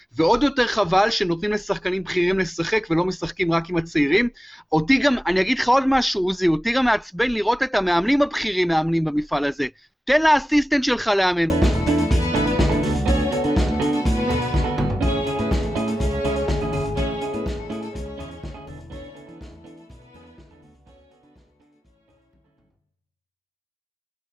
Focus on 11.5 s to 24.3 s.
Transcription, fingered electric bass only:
11.74 E1
11.86 E2
12.11 E2
12.35 A1
12.71 A1
12.83 D2
12.95 C#2
13.08 D2
13.45 D3
13.68 D2
13.81 D3
14.06 A2
14.29 B2
14.78 G#1
15.03 A1
15.39 A2
15.63 A1
15.76 A2
16.00 C#2
16.24 C#2
16.61 A1
16.73 F#1
16.85 G#1
16.97 A1
17.34 A2
17.58 A1
17.70 A2
17.95 C#2
18.19 E2
18.67 E1
19.28 E3
19.53 E2
19.64 E3
19.90 B2
20.14 E2
20.50 E2
20.62 D2
20.74 C#2
20.87 D2
21.23 D3
21.47 D2
21.60 D3
21.85 A1
22.09 B1
22.58 G#1

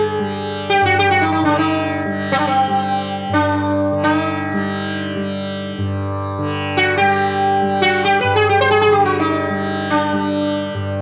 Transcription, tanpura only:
Already playing: G2 D3 G3
0.19 G3
0.81 G2
1.42 D3
2.05 G3
2.68 G3
3.29 G2
3.92 D3
4.53 G3
5.16 G3
5.78 G2
6.39 D3
7.00 G3
7.61 G3
8.23 G2
8.87 D3
9.49 G3
10.12 G3
10.74 G2

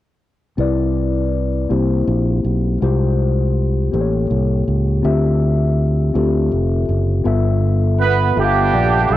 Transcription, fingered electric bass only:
0.58 C2
1.70 C2
2.07 A#1
2.45 B1
2.82 C2
3.93 A1
4.31 C2
4.68 C#2
5.04 D2
6.15 D2
6.52 F1
6.89 F#1
7.25 G1
8.37 G1
8.73 A#1
9.10 B1

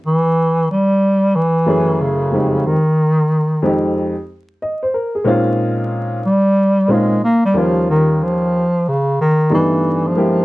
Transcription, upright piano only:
1.66 F#2 A3 C#4 E4 G#4
2.31 F2 G#3 C4 D#4 G4
3.62 F2 G#3 C4 D#4 G4
4.62 D#5
4.83 C5
4.94 A#4
5.15 G#4
5.25 A#2 G#3 C4 C#4 D#4 F4
6.88 A#2 G#3 C4 C#4 D#4 F4
7.54 D#2 G3 A#3 C#4 F4
9.50 G2 A3 B3 D4 D#4 E4
10.16 G#3 A#3 E4 G4

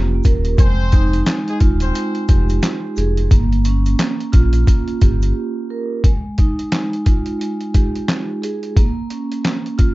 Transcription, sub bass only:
Already playing: F1
0.25 D#1
0.59 F1
1.61 D#1
2.29 F1
2.97 F1
3.31 G1
4.34 A#1
5.02 G1

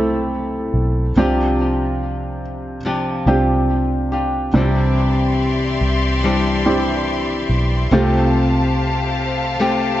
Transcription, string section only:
4.54 G4 D5 E5 C6
7.92 G4 C5 F5 A5

